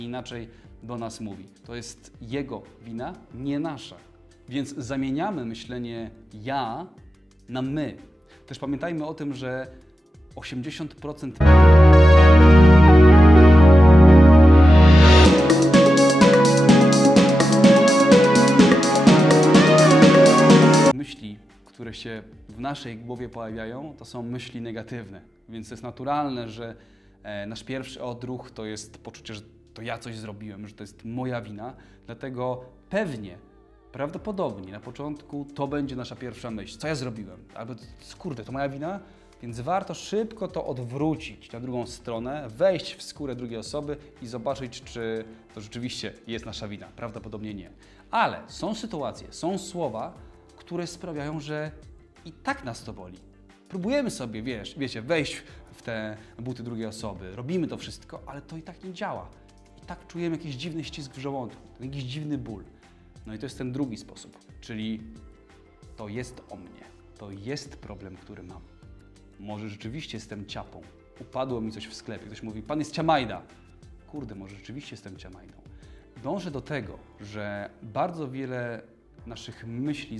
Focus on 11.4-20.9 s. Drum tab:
HH |----------------|----------------|xxoxxxoxxxoxxxox|xxoxxxoxxxoxxxox|
SD |----------------|----------------|o-r-o---or--o---|o-r-o---o---or--|

HH |xxoxxxoxxxoxxxox|
SD |o-r-o---or--o---|